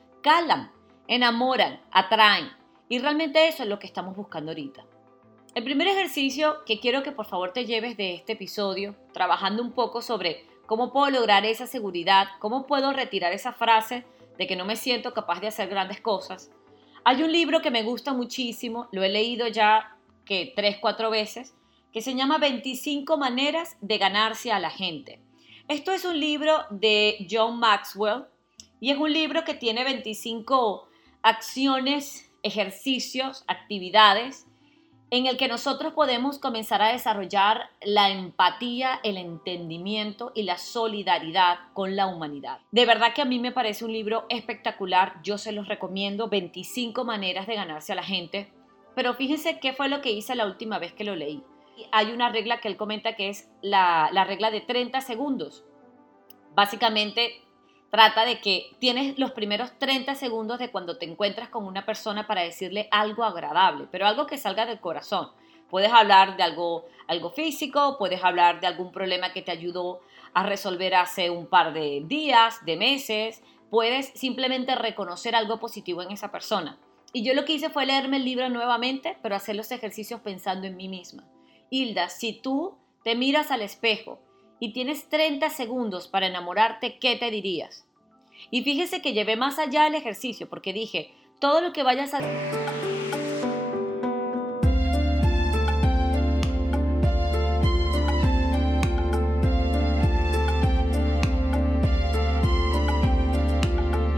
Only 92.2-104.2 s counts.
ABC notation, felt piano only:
X:1
M:4/4
L:1/8
Q:1/4=100
K:Ddor
V:1 name="Felt piano"
d A G D B, G B, B, | C D F A C D C D | d A F D C D F A | C D F A C D C D |
d A F D C D F A |]